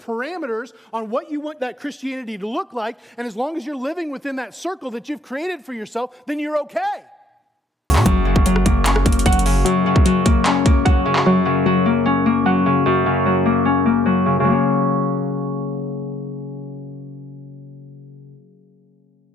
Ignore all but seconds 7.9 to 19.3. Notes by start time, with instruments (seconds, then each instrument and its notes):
Already playing: harp F#2 C#3 A#3 C#4, synth pluck F#3 F#5, analog synth pad A#3 F#4 C#5
7.96 808-style bass A#2, clap
8.05 808-style bass F#1, harp F#2, synth pluck F#3, kick, closed hi-hat
8.25 harp C#3
8.36 808-style bass F#1, kick
8.46 synth pluck F#3, harp F#3, closed hi-hat
8.56 cross-stick
8.66 808-style bass F#1, harp A#3, kick, closed hi-hat
8.85 harp C#4, clap, closed hi-hat
8.96 cross-stick
9.06 808-style bass F#1, harp A#3, kick, closed hi-hat
9.12 closed hi-hat
9.19 closed hi-hat
9.26 808-style bass F#1, harp F#3, synth pluck F#5, kick, closed hi-hat
9.33 closed hi-hat
9.39 closed hi-hat
9.46 harp C#3, open hi-hat
9.65 harp F#2, synth pluck F#3, closed hi-hat
9.86 harp C#3
9.96 kick
10.05 synth pluck F#3, harp F#3, closed hi-hat
10.26 harp A#3, kick, closed hi-hat
10.46 harp C#4, clap, closed hi-hat
10.66 harp A#3, kick, closed hi-hat
10.85 harp F#3, synth pluck F#5, kick, closed hi-hat
11.05 harp C#3
11.16 clap
11.26 harp F#2, synth pluck F#3
11.45 harp C#3
11.66 synth pluck F#3, harp F#3
11.86 harp A#3
12.06 harp C#4
12.26 harp A#3
12.46 harp F#3, synth pluck F#5
12.66 harp C#3
12.86 harp F#2
13.06 harp C#3
13.26 harp F#3
13.46 harp A#3
13.65 harp C#4
13.86 harp A#3
14.06 harp F#3
14.26 harp C#3
14.40 harp C#3 F#3
14.48 harp A#3
14.52 harp C#4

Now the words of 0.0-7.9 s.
parameters on what you want that Christianity to look like. And as long as you're living within that circle that you've created for yourself, then you're okay.